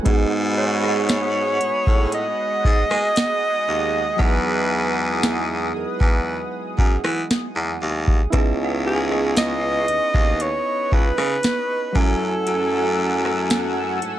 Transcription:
Already playing: F#5
0.03 G#2 G#3 B3 D#4 G#4 B5 D#6, kick, closed hi-hat
0.08 F#4 G#4
0.58 C#5
0.84 cross-stick
0.88 F#5
1.09 snare, closed hi-hat
1.61 A2, closed hi-hat
1.87 A2, kick
2.12 D#5, closed hi-hat
2.64 G#2, kick
2.90 G#3, cross-stick
3.16 snare, closed hi-hat
3.68 D#2
4.16 E2 F#3 B3 D#4 F#5, kick
4.21 E4 G#4 B4
5.23 snare
5.75 E2 B4
6.00 E2, kick
6.78 F#2, kick
7.04 E3, cross-stick
7.31 snare
7.55 E2
7.81 D#2
8.07 kick
8.30 C#2 B3 C#4 E4 B4 D#5 C#6, kick, closed hi-hat
8.35 D#4 G#4
8.64 F#5
8.87 G#4
8.95 G#5
9.11 cross-stick
9.37 D#5, snare, closed hi-hat
9.88 D#2, closed hi-hat
10.14 D#2, kick
10.40 C#5, closed hi-hat
10.92 C#2 B4, kick
11.18 C#3, cross-stick
11.43 snare, closed hi-hat
11.92 F#2 F#3 G#3 C#4 A4 F#5 G#5 E6, kick
11.97 E4 A4 G#5
12.47 F#2, closed hi-hat
13.25 cross-stick
13.50 snare, closed hi-hat
14.02 G#2, closed hi-hat

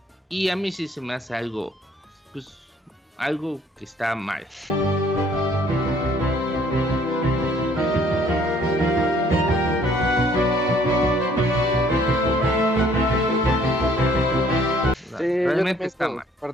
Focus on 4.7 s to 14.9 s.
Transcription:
Already playing: D3 G3 D4 G4 D5 D6
4.80 G1 G2 D3
5.16 G1 G2 D3 G4 B4 G5 D6
5.33 G1 G2 D3 G4 E5
5.51 G1 G2 D3
5.67 C2 C3 E3 C4 E4 F#4 G4 D5 C6 E6
5.85 C2 C3 E3
6.01 C2 C3 E3
6.19 C2 C3 E3 E4 G4 C5 C6 E6
6.54 C2 C3 E3
6.71 C2 C3 E3 E4 G4 C5 C6 E6
6.89 C2 C3 E3
7.07 D4 B4
7.22 C2 C3 E3 E4 G4 C5 C6 E6
7.40 C2 C3 E3
7.57 C2 C3 E3
7.74 D#2 D#3 F3 G3 A#3 D#4 F4 G4 D#5 A#5 F6
7.92 D#2 D#3 F3
8.08 D#2 D#3 F3
8.26 D#2 D#3 F3 G4 A#4 F5 A#5 F6
8.61 D#2 D#3 F3 A#4 G5
8.79 D#2 D#3 F3 G4 A#4 F5 A#5 F6
8.96 D#2 D#3 F3
9.30 D#2 D#3 F3 G4 D#5 A#5 F6
9.48 D#2 D#3 F3 A#4 G5
9.65 D#2 D#3 F3
9.81 B1 B2 F#3 B3 D4 F#4 B4 F#5 B5 D6
9.99 B1 B2 F#3
10.15 B1 B2 F#3
10.33 B1 B2 F#3 F#4 D5 B5 D6
10.68 B1 B2 F#3
10.85 B1 B2 F#3 F#4 D5 B5 D6
11.02 B1 B2 F#3
11.20 E4 C5
11.37 B1 B2 F#3 F#4 D5 B5 D6
11.55 B1 B2 F#3
11.64 G4
11.71 B1 B2 F#3
11.89 C2 C3 E3 A3 E4 A4 C5 C6 E6
12.07 C2 C3 E3
12.24 C2 C3 E3 A3 E4
12.41 C2 C3 E3 A4 E5 C6 E6
12.76 C2 C3 E3 A3 E4 A4 F#5
12.93 C2 C3 E3 A4 E5 C6 E6
13.10 C2 C3 E3
13.28 C3 E3 A3 E4
13.44 C2 C3 E3 A4 C5 A5 C6 E6
13.62 C2 C3 E3 G4 E5
13.80 C2 C3 E3 A3 E4
13.96 C2 C3 E3 G3 C4 E4 G4 C5 C6 E6
14.14 C2 C3 E3
14.30 C2 C3 E3 G3 E4
14.48 C2 C3 E3 G4 E5 C6 E6
14.83 C2 C3 E3 G3 E4 A4 F#5

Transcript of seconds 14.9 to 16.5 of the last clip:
realmente está mal.